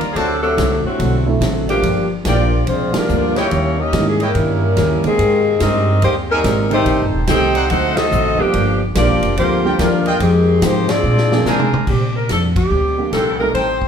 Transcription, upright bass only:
0.00 muted upright bass stroke soft
0.15 0.56 D2 medium
0.57 0.82 C2 medium
0.84 muted upright bass stroke soft
1.00 1.40 B1 medium
1.41 1.82 A1 medium
1.82 2.23 G1 medium
2.25 2.66 A#1 medium
2.67 2.92 C2 medium
2.95 muted upright bass stroke soft
3.09 3.50 D2 medium
3.52 3.92 D#2 medium
3.93 4.33 G#2 medium
4.35 4.76 G2 medium
4.77 5.02 D#2 medium
5.04 muted upright bass stroke soft
5.19 5.59 G#2 medium
5.61 6.01 G2 medium
6.02 6.43 D#2 medium
6.44 6.85 G#1 medium
6.86 7.00 A1 medium
7.00 7.13 G1 medium
7.14 7.27 D#1 medium
7.28 7.69 C2 medium
7.70 8.11 D2 medium
8.12 8.37 A1 medium
8.40 muted upright bass stroke soft
8.54 8.94 G1 medium
8.96 9.09 A#1 medium
9.09 9.22 G1 medium
9.23 9.36 F1 medium
9.37 9.77 D2 medium
9.79 10.19 D#2 medium
10.20 10.61 F2 medium
10.61 11.02 G#2 medium
11.04 11.44 A#2 medium
11.45 11.70 C3 medium
11.72 muted upright bass stroke soft
11.87 12.28 A#2 medium
12.29 12.70 F2 medium
12.71 13.11 D2 medium
13.13 13.53 C2 medium
13.54 13.88 A1 medium

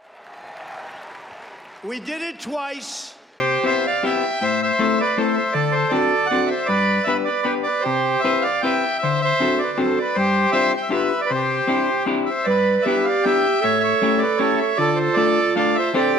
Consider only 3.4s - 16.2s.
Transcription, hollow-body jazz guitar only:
3.40 3.56 C3 medium
3.63 3.85 B3 medium
3.63 3.85 C4 medium
3.63 3.85 E4 soft
3.63 3.85 G4 medium
4.03 4.24 B3 medium
4.03 4.24 C4 medium
4.03 4.24 E4 medium
4.03 4.24 G4 medium
4.41 4.71 A2 medium
4.79 5.00 A3 medium
4.79 5.00 C4 medium
4.79 5.00 E4 medium
4.79 5.00 A4 medium
5.17 5.38 A3 medium
5.17 5.38 C4 soft
5.17 5.38 E4 medium
5.17 5.38 A4 medium
5.55 5.83 D3 medium
5.91 6.12 C4 medium
5.91 6.13 D4 medium
5.91 6.13 F#4 medium
5.91 6.13 A4 medium
6.31 6.52 C4 medium
6.31 6.52 D4 medium
6.31 6.52 F#4 medium
6.31 6.52 A4 medium
6.69 6.98 G2 medium
7.07 7.28 B3 medium
7.07 7.28 D4 medium
7.07 7.28 G4 soft
7.07 7.28 B4 medium
7.45 7.66 B3 medium
7.45 7.66 D4 soft
7.45 7.67 G4 medium
7.45 7.67 B4 medium
7.86 8.15 C3 medium
8.24 8.45 C4 medium
8.24 8.45 E4 medium
8.24 8.45 G4 soft
8.24 8.45 B4 medium
8.63 8.84 C4 medium
8.63 8.84 E4 soft
8.63 8.84 G4 soft
8.63 8.84 B4 medium
9.03 9.31 D3 medium
9.40 9.60 C4 medium
9.40 9.61 D4 medium
9.40 9.61 F#4 medium
9.40 9.61 A4 medium
9.78 9.98 C4 medium
9.78 9.98 D4 medium
9.78 9.98 F#4 medium
9.78 9.98 A4 medium
10.16 10.45 G2 medium
10.53 10.74 C4 medium
10.53 10.74 D4 medium
10.53 10.74 F4 medium
10.53 10.74 G4 medium
10.90 11.11 B3 medium
10.90 11.11 D4 medium
10.90 11.12 F4 medium
10.90 11.12 G4 medium
11.31 11.60 C3 medium
11.67 11.89 C4 medium
11.67 11.89 D4 medium
11.67 11.89 E4 medium
11.67 11.89 G4 medium
12.06 12.28 C4 medium
12.06 12.28 D4 medium
12.06 12.28 E4 medium
12.06 12.28 G4 medium
12.47 12.76 G2 medium
12.86 13.07 B3 medium
12.86 13.07 D4 medium
12.86 13.07 E4 medium
12.86 13.07 G4 medium
13.25 13.46 B3 medium
13.25 13.46 D4 medium
13.25 13.46 E4 soft
13.25 13.46 G4 medium
13.64 13.93 A2 medium
14.02 14.23 A3 medium
14.02 14.22 C#4 medium
14.02 14.23 E4 soft
14.02 14.23 G4 medium
14.39 14.60 A3 medium
14.39 14.60 C#4 medium
14.39 14.61 E4 soft
14.39 14.61 G4 medium
14.78 15.08 D3 medium
15.16 15.38 A3 medium
15.16 15.38 D4 medium
15.16 15.38 F4 medium
15.16 15.38 A4 medium
15.56 15.76 A3 medium
15.56 15.77 D4 medium
15.56 15.77 F4 soft
15.56 15.77 A4 medium
15.94 16.18 C4 medium
15.94 16.18 D4 medium
15.94 16.18 G4 medium
15.94 16.18 C5 medium

